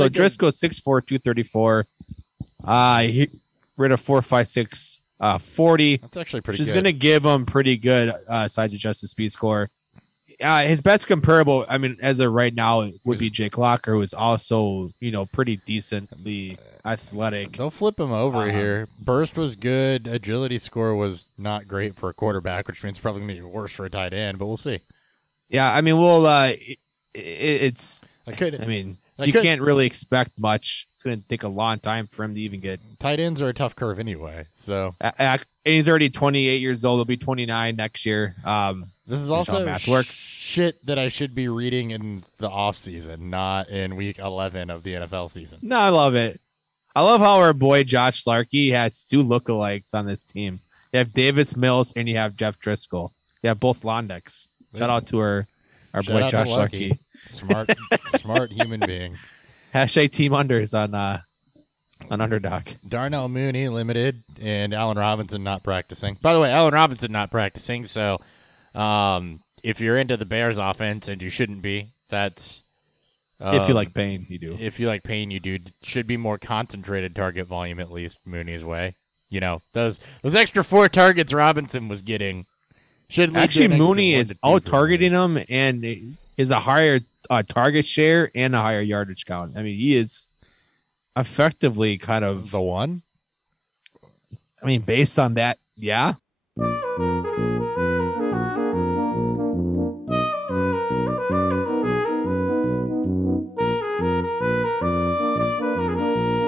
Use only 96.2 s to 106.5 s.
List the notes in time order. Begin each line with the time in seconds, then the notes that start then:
96.57 A#1 D5
96.83 B4
96.97 F2 A#4
97.24 G#4 A#4
97.31 G#4
97.37 A#1
97.59 A#4
97.76 F2 B4
98.00 A#4
98.15 A#3 D4
98.20 G#4
98.32 A#1 F#4
98.54 A#3 D4 G#4
98.73 F2 A#4
98.95 A#3 D4
99.13 A#1
99.37 A#3 D4
99.53 F2
99.75 A#3 D4
100.08 B1 D#5
100.33 D5
100.49 F#2 B4
100.73 A#4
100.90 B1
101.07 D5
101.18 B4
101.29 F#2 D5
101.51 B4
101.65 B3 D#4 A#4
101.83 B1 G#4
102.05 B3 D#4 A#4
102.24 F#2 B4
102.47 B3 D#4
102.63 B1
102.87 B3 D#4
103.04 F#2
103.24 B3 D#4
103.58 A#1 A#4
103.82 G#4
103.99 F2 A#4
104.22 A#4
104.41 A#1 B4
104.64 A#4
104.81 F2 D5
105.18 A#3 D4
105.35 A#1 D5
105.58 A#3 D4 B4
105.75 F2 A#4
105.88 G#4
105.95 A#3 D4 A#4
106.15 A#1
106.39 A#3 D4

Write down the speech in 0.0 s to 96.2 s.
think I- Driskel 6'4", 234. Uh, he rid of 456, uh, 40. That's actually pretty She's to give him pretty good uh, size adjusted speed score. Uh, his best comparable, I mean, as of right now, would be Jake Locker, who is also, you know, pretty decently athletic. They'll flip him over Uh-huh. here. Burst was good. Agility score was not great for a quarterback, which means probably going to be worse for a tight end, but we'll see. Yeah, I mean, well, uh, it, it's, I could. I mean, I you could- can't really expect much. It's going to take a long time for him to even get. tight ends are a tough curve anyway. So a- a- And he's already 28 years old. He'll be 29 next year. Um, this is also math works. shit that I should be reading in the off season, not in week 11 of the NFL season. no, I love it. I love how our boy Josh Larkey has two lookalikes on this team. You have Davis Mills and you have Jeff Driskel. You have both Londex. Shout out to our our Shout boy out to Josh Larky. Smart, smart human being. Hashtag Team Unders on uh on Underdog. Darnell Mooney limited and Allen Robinson not practicing. By the way, Allen Robinson not practicing. So, um, if you're into the Bears offense and you shouldn't be, that's if you um, like pain, you do. if you like pain, you do should be more concentrated target volume at least Mooney's way. You know those those extra four targets Robinson was getting should Actually, Mooney is out targeting him and is a higher uh, target share and a higher yardage count. I mean, he is effectively kind of the one. I mean, based on that, yeah,